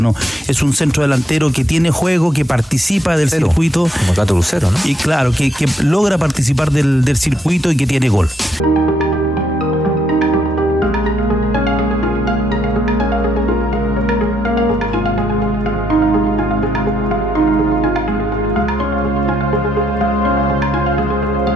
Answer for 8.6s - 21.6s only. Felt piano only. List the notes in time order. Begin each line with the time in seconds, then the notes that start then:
Already playing: G3 D#4 G4 A#4
8.64 D#4
8.88 G3
9.12 G4
9.37 G3
9.61 A#4
9.85 G3
10.09 D#4
10.33 G3
10.57 G4
10.82 G#3
11.06 G#4
11.30 G#3
11.54 C#4
11.79 G#3
12.03 F4
12.27 G#3
12.51 G#4
12.76 G#3
13.00 C#4
13.24 G#3
13.48 F4
13.73 G#3
13.97 G#3
14.21 G#3
14.45 A#3
14.69 G#3
14.93 F4
15.17 G#3
15.41 G#4
15.66 G#3
15.90 D#4
16.14 G#3
16.38 F4
16.62 G#3
16.87 G#4
17.11 G#3
17.35 D#4
17.59 G#3
17.83 F4
18.08 G#3
18.32 G#4
18.56 G#3
18.80 C#4
19.04 G#3
19.28 F4
19.53 G#3
19.77 G#4
20.01 G#3
20.25 C#4
20.50 G#3
20.73 F4
20.98 G#3
21.22 G#4
21.46 G#3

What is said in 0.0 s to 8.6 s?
No, es un centrodelantero que tiene juego, que participa del circuito. Como Tato Lucero, ¿no? Y claro, que, que logra participar del, del circuito y que tiene gol.